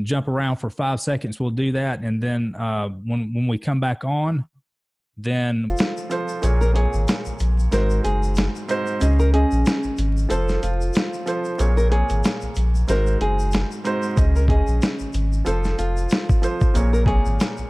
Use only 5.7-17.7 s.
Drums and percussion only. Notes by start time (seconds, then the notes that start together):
5.77 snare, closed hi-hat, shaker
5.97 shaker
6.11 closed hi-hat, shaker
6.28 shaker
6.43 closed hi-hat, shaker
6.61 shaker
6.76 closed hi-hat
6.93 shaker
7.08 snare, closed hi-hat, shaker
7.25 shaker
7.39 closed hi-hat, shaker
7.59 shaker
7.72 snare, closed hi-hat, shaker
7.90 shaker
8.05 closed hi-hat, shaker
8.23 shaker
8.35 snare, closed hi-hat, shaker
8.55 shaker
8.69 closed hi-hat, shaker
8.87 shaker
9.01 closed hi-hat, shaker
9.20 shaker
9.34 closed hi-hat
9.51 shaker
9.66 snare, closed hi-hat, shaker
9.83 shaker
9.97 closed hi-hat, shaker
10.17 shaker
10.30 closed hi-hat, shaker
10.48 snare, shaker
10.63 closed hi-hat, shaker
10.81 shaker
10.93 snare, closed hi-hat, shaker
11.13 shaker
11.27 closed hi-hat, shaker
11.45 shaker
11.59 closed hi-hat, shaker
11.78 shaker
11.92 closed hi-hat
12.09 closed hi-hat, shaker
12.24 snare, closed hi-hat, shaker
12.41 shaker
12.55 closed hi-hat, shaker
12.75 shaker
12.88 snare, closed hi-hat, shaker
13.06 shaker
13.21 closed hi-hat
13.39 shaker
13.51 snare, closed hi-hat, shaker
13.72 shaker
13.85 closed hi-hat, shaker
14.03 shaker
14.17 kick, closed hi-hat, shaker
14.36 shaker
14.48 kick, closed hi-hat
14.67 shaker
14.82 snare, closed hi-hat, shaker
14.99 shaker
15.13 closed hi-hat, shaker
15.33 shaker
15.46 closed hi-hat, shaker
15.64 snare, shaker
15.79 closed hi-hat, shaker
15.97 shaker
16.09 snare, closed hi-hat, shaker
16.29 kick, shaker
16.43 closed hi-hat, shaker
16.61 kick, shaker
16.75 closed hi-hat, shaker
16.94 shaker
17.06 kick, closed hi-hat
17.26 shaker
17.40 snare, closed hi-hat, shaker
17.57 shaker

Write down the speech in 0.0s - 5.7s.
jump around for five seconds, we'll do that. And then uh, when when we come back on, then